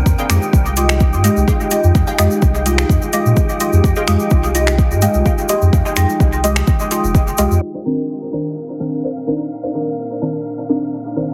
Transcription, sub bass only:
X:1
M:4/4
L:1/16
Q:1/4=127
K:Cm
V:1 name="Sub bass" clef=bass
F,, z F,, z C,,4- C,, A,, z C,, z3 F,, | F,, z F,, z C,,4 F,, z2 B,, z3 F,, | F,, z F,, z C,,4- C,, A,, z C,, z3 F,, | F,, z F,, z C,,4 z3 F,,,3 C,, F,, |
z16 | z16 |]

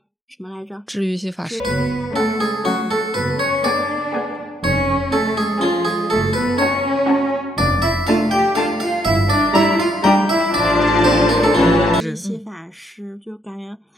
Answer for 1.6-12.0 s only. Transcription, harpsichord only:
X:1
M:3/4
L:1/16
Q:1/4=121
K:F#m
V:1 name="Harpsichord"
B4 A2 G2 F2 A2 | B2 c2 d6 z2 | c4 A2 G2 ^E2 G2 | A2 B2 c6 z2 |
[K:Dm] d2 e2 f2 g2 f2 f2 | e2 d2 e2 f2 g2 e2 | d4 c2 B A F3 E |]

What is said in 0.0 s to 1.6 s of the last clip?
什么来着？治愈系法师。